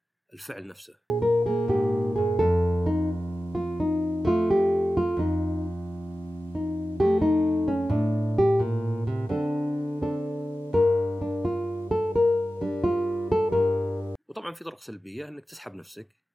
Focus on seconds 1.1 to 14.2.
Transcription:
Already playing: A#2 D4 G#4 C5
1.22 A#4
1.46 A#3 G#4
1.68 G#2 G4
2.16 G2 G#4
2.39 F2 A4
2.86 D#4
3.55 F4
3.80 D#4
4.25 A3 F4
4.50 G4
4.97 F4
5.17 F2 D#4
6.55 D#4
7.00 A3 G4
7.22 D#4
7.68 C#4
7.90 A2 D4
8.38 G4
8.59 A#2
9.07 C3
9.29 D3 C4 D4 A4
10.02 C4 D4 A4
10.73 G2 A#4
11.21 D4
11.45 F4
11.91 A4
12.16 A#4
12.61 G3 D4
12.84 F4
13.32 A4
13.52 G2 A#4

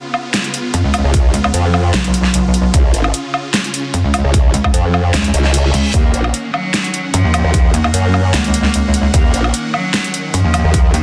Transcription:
Already playing: C#3 B3 F4
0.14 low woodblock
0.34 snare, closed hi-hat
0.44 closed hi-hat
0.54 closed hi-hat
0.74 F2, closed hi-hat
0.84 C#2
0.94 closed hi-hat, low woodblock
1.04 C#2
1.14 kick, closed hi-hat
1.34 C#2, closed hi-hat
1.44 low woodblock
1.54 F2, closed hi-hat
1.74 low woodblock
1.94 B1, snare, closed hi-hat
2.04 closed hi-hat
2.14 closed hi-hat
2.24 snare
2.34 closed hi-hat
2.54 closed hi-hat
2.74 C#2 C#4, kick, closed hi-hat
2.94 G#1, closed hi-hat
3.04 low woodblock
3.14 closed hi-hat
3.34 low woodblock
3.54 snare, closed hi-hat
3.64 closed hi-hat
3.74 closed hi-hat
3.94 F2, closed hi-hat
4.04 C#2
4.14 closed hi-hat, low woodblock
4.24 C#2
4.34 kick, closed hi-hat
4.54 C#2, closed hi-hat
4.64 kick, low woodblock
4.74 F2, closed hi-hat
4.94 low woodblock
5.14 C#2, snare, closed hi-hat, reverse cymbal
5.24 closed hi-hat
5.34 C#2, closed hi-hat
5.44 snare
5.54 closed hi-hat
5.74 C#2, closed hi-hat
5.94 D#2 D#3 A#3, kick, closed hi-hat
6.14 A#1, closed hi-hat
6.24 low woodblock
6.34 closed hi-hat
6.54 F#3, low woodblock
6.74 snare, closed hi-hat
6.84 closed hi-hat
6.94 closed hi-hat
7.14 F#2 F3, closed hi-hat
7.24 D#2
7.34 closed hi-hat, low woodblock
7.44 D#2
7.54 kick, closed hi-hat
7.74 D#2 A#3, closed hi-hat
7.84 low woodblock
7.94 F#2, closed hi-hat
8.14 low woodblock
8.34 C#2 A#3, snare, closed hi-hat
8.44 closed hi-hat
8.54 closed hi-hat
8.64 snare
8.74 closed hi-hat
8.94 closed hi-hat
9.14 D#2 A#3, kick, closed hi-hat
9.34 A#1, closed hi-hat
9.44 low woodblock
9.54 closed hi-hat
9.74 F#3, low woodblock
9.94 snare, closed hi-hat
10.04 closed hi-hat
10.14 closed hi-hat
10.34 F#2 F3, closed hi-hat
10.44 D#2
10.54 closed hi-hat, low woodblock
10.64 D#2
10.74 kick, closed hi-hat
10.94 D#2 D#3, closed hi-hat

